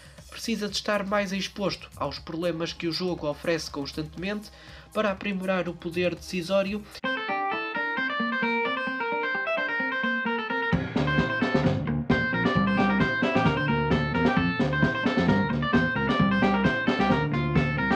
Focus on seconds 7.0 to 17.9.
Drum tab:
CC |----------------|----------------|x---------------|----------------|
SD |----------------|----------------|--o-o-ooo---o--o|--o-o-ooo---o-oo|
BD |----------------|----------------|o---o---o---o---|o---o---o---o---|

CC |----------------|----------------|
SD |--o-o-ooo-o-o--o|--o-o-ooo-o-o--o|
BD |o---o---o---o---|o---o---o---o---|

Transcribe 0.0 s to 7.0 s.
precisa de estar mais exposto aos problemas que o jogo oferece constantemente para aprimorar o poder decisório